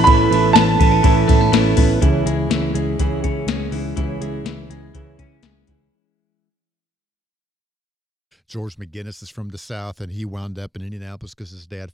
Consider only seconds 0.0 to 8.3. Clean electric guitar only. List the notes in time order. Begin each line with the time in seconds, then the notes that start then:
Already playing: B3 C#4
0.08 E3
0.31 E3
0.56 B3
0.79 B3
0.92 C#4
1.03 E3
1.28 A3
1.41 B3
1.52 E3
1.77 B3
2.02 E3
2.26 G#3
2.50 E3
2.75 G#3
3.00 E3
3.24 C#4
3.48 G#3
3.72 E3
3.97 E3
4.21 G#3
4.45 E3
4.70 G#3
4.94 E3
5.19 C#4
5.44 G#3
5.68 E3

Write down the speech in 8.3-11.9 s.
George McGinnis is from the South, and he wound up in Indianapolis because his dad